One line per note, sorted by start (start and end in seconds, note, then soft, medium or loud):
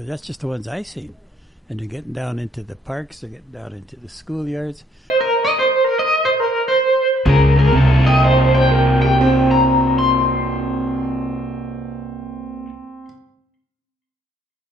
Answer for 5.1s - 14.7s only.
5.21 5.43 A#4 medium
5.45 5.57 D#5 medium
5.59 5.84 C5 medium
5.84 5.97 A#4 medium
5.99 6.23 D#5 loud
6.25 6.40 C5 medium
6.40 6.65 A#4 medium
6.68 7.10 C5 loud
7.26 7.71 C#2 loud
7.26 7.53 C#3 medium
7.26 7.53 G#3 loud
7.26 7.56 A#4 medium
7.56 7.71 C#3 medium
7.56 7.71 G#3 medium
7.56 7.74 A#4 loud
7.71 12.62 C2 loud
7.71 12.65 C3 medium
7.71 12.66 A#3 loud
7.71 12.68 E4 loud
7.75 12.69 A4 loud
8.06 8.22 D#5 medium
8.06 8.22 G5 medium
8.24 8.52 C5 medium
8.24 8.53 D#5 medium
8.55 8.71 C5 medium
8.55 9.00 G5 medium
8.72 9.00 A#4 medium
9.02 9.19 G4 medium
9.02 9.48 G5 medium
9.21 13.05 C4 loud
9.51 9.96 A#5 medium
9.99 13.05 C6 loud